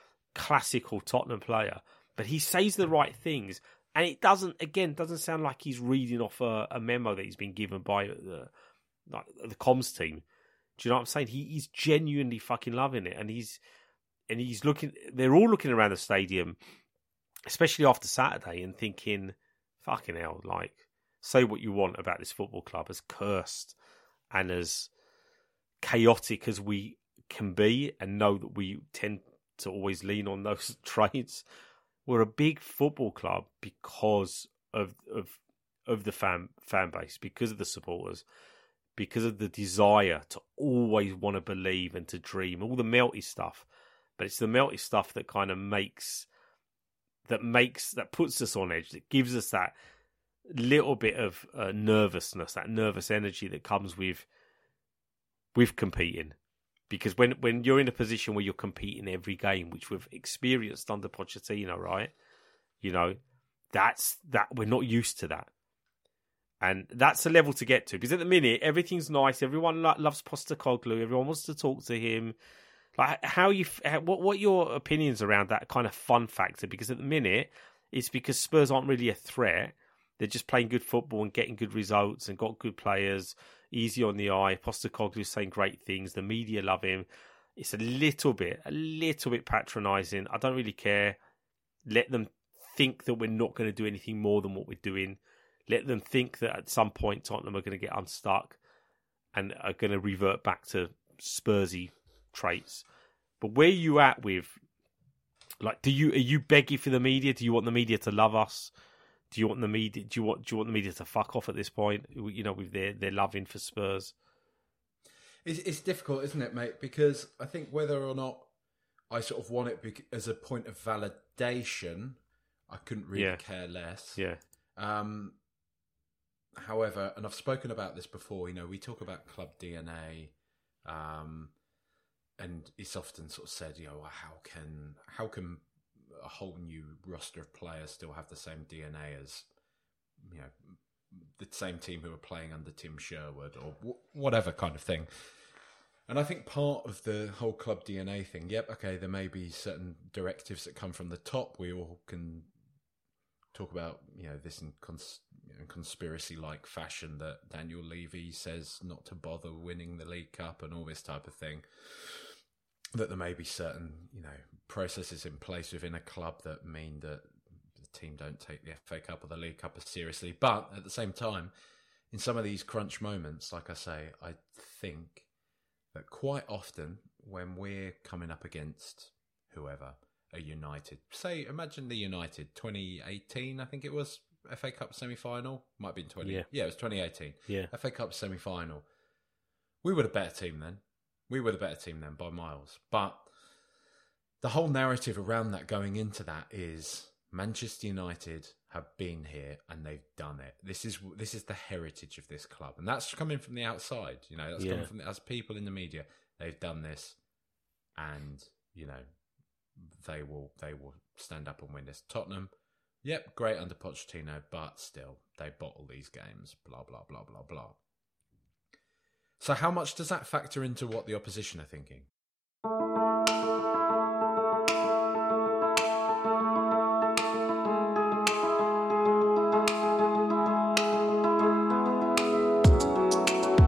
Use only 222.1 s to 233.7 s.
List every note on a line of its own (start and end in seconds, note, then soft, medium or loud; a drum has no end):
222.64 222.95 A3 medium
222.80 223.74 E4 medium
222.95 223.42 A3 medium
223.27 224.20 A4 medium
223.27 finger snap medium
223.42 223.58 A3 medium
223.58 223.89 A3 medium
223.74 224.67 E4 medium
223.89 224.36 A3 medium
224.21 225.14 A4 medium
224.37 224.52 A3 medium
224.52 224.83 A3 medium
224.68 225.61 E4 medium
224.68 finger snap medium
224.83 225.29 A3 medium
225.14 226.08 A4 medium
225.30 225.45 A3 medium
225.46 225.77 A3 medium
225.62 226.55 E4 medium
225.77 226.24 A3 medium
225.77 finger snap medium
226.09 227.01 A4 medium
226.24 226.39 A3 medium
226.40 226.71 A3 medium
226.56 227.48 E4 medium
226.71 227.17 A3 medium
227.02 227.71 A4 medium
227.17 227.33 A3 medium
227.17 finger snap medium
227.33 227.71 A3 medium
227.49 228.42 E4 medium
227.65 228.10 G#3 medium
227.96 228.89 G#4 medium
228.12 228.26 G#3 medium
228.27 228.57 G#3 medium
228.27 finger snap medium
228.43 229.36 E4 medium
228.59 229.04 G#3 medium
228.90 229.83 G#4 medium
229.05 229.20 G#3 medium
229.21 229.51 G#3 medium
229.36 230.30 E4 medium
229.52 229.97 G#3 medium
229.68 finger snap medium
229.83 230.77 G#4 medium
229.99 230.14 G#3 medium
230.15 230.45 G#3 medium
230.30 231.23 E4 medium
230.46 230.91 G#3 medium
230.77 232.17 G#4 medium
230.77 finger snap medium
230.92 231.07 G#3 medium
231.08 231.38 G#3 medium
231.24 232.01 E4 loud
231.39 232.70 G#3 medium
231.70 231.85 B3 medium
231.86 233.67 B3 medium
232.01 233.67 E4 medium
232.17 233.17 G#4 medium
232.17 finger snap medium
232.33 233.67 E5 medium
232.64 232.94 F#3 medium
232.64 kick loud
232.64 shaker soft
232.80 233.67 C#4 medium
232.80 shaker soft
232.96 233.41 F#3 medium
233.11 233.67 A3 medium
233.11 shaker medium
233.27 233.67 F#4 medium
233.27 finger snap medium
233.27 shaker soft
233.42 233.57 F#3 medium
233.42 shaker soft
233.58 233.67 F#3 medium
233.58 kick loud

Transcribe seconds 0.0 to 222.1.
classical Tottenham player, but he says the right things and it doesn't again doesn't sound like he's reading off a, a memo that he's been given by the like the comms team. Do you know what I'm saying? He, he's genuinely fucking loving it, and he's and he's looking. They're all looking around the stadium, especially after Saturday, and thinking, "Fucking hell!" Like, say what you want about this football club, as cursed and as chaotic as we can be, and know that we tend to always lean on those traits we're a big football club because of of of the fan fan base, because of the supporters, because of the desire to always want to believe and to dream, all the melty stuff. But it's the melty stuff that kind of makes that makes that puts us on edge, that gives us that little bit of uh, nervousness, that nervous energy that comes with with competing because when when you're in a position where you're competing every game, which we've experienced under Pochettino, right? You know, that's that we're not used to that, and that's a level to get to. Because at the minute, everything's nice. Everyone loves Postecoglou Everyone wants to talk to him. Like, how you what what your opinions around that kind of fun factor? Because at the minute, it's because Spurs aren't really a threat. They're just playing good football and getting good results and got good players easy on the eye. Postecoglou's saying great things. The media love him. It's a little bit, a little bit patronising. I don't really care. Let them think that we're not going to do anything more than what we're doing. Let them think that at some point Tottenham are going to get unstuck and are going to revert back to Spursy traits. But where you at with like do you are you begging for the media? Do you want the media to love us? do you want the media? Do you want do you want the media to fuck off at this point? You know, with their their loving for Spurs. It's, it's difficult, isn't it, mate? Because I think whether or not I sort of want it as a point of validation, I couldn't really yeah. care less. Yeah. Um, however, and I've spoken about this before. You know, we talk about club DNA, um, and it's often sort of said, you know, how can how can a whole new roster of players still have the same DNA as you know the same team who are playing under Tim Sherwood or whatever kind of thing. And I think part of the whole club DNA thing, yep, okay, there may be certain directives that come from the top. We all can talk about you know this in, cons- in conspiracy-like fashion that Daniel Levy says not to bother winning the League Cup and all this type of thing that there may be certain, you know, processes in place within a club that mean that the team don't take the FA Cup or the League Cup as seriously. But at the same time, in some of these crunch moments, like I say, I think that quite often when we're coming up against whoever, a United. Say, imagine the United 2018, I think it was FA Cup semi final. Might have been 20. Yeah. yeah, it was 2018. Yeah. FA Cup semi final. We were the better team then. We were the better team then by miles. But the whole narrative around that going into that is Manchester United have been here and they've done it. This is this is the heritage of this club, and that's coming from the outside. You know, that's Yeah. coming from the, as people in the media. They've done this, and you know, they will they will stand up and win this. Tottenham, yep, great under Pochettino, but still they bottle these games. Blah blah blah blah blah. So, how much does that factor into what the opposition are thinking?